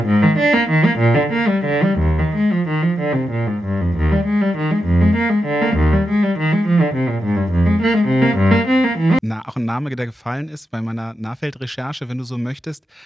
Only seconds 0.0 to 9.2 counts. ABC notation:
X:1
M:6/8
L:1/16
Q:3/8=67
K:Eb
V:1 name="Cello" clef=bass
A,, E, D B, E, B, B,, D, B, G, D, G, | E,, E, A, F, E, F, D, C, B,, A,, G,, F,, | E,, G, A, G, E, A, F,, A, B, A, D, B, | E,, G, A, G, E, A, F, D, C, B,, A,, G,, |
F,, A, B, A, C, B, G,, B, C B, =E, C |]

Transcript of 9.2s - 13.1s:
Na, auch ein Name, der gefallen ist bei meiner Nahfeldrecherche, wenn du so möchtest.